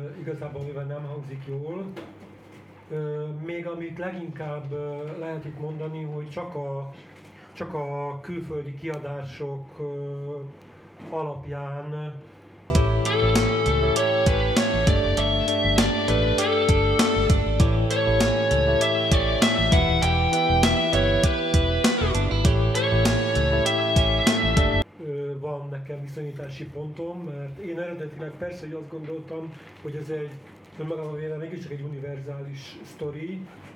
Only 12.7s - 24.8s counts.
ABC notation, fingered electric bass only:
X:1
M:4/4
L:1/16
Q:"Swing 16ths" 1/4=99
K:Amix
V:1 name="Fingered electric bass" clef=bass
A,,,2 z A,,,2 z C,,2 z2 A,,,2 z A,,, G,,, F,,, | G,,,2 z G,,,2 z A,,,2 z2 G,,,2 z G,,, G,,, ^G,,, | A,,,2 z A,,,2 z C,,2 z2 A,,,2 z A,,, E,,, ^D,,, | E,,,2 z E,,,2 z G,,,2 z2 E,,,2 z E,,, G,,, ^G,,, |
A,,,2 z A,,,2 z C,,2 z2 A,,,2 z A,,, G,,, F,,, |]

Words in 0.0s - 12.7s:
igazából mivel nem hangzik jól. Még amit leginkább lehet itt mondani, hogy csak a, csak a külföldi kiadások alapján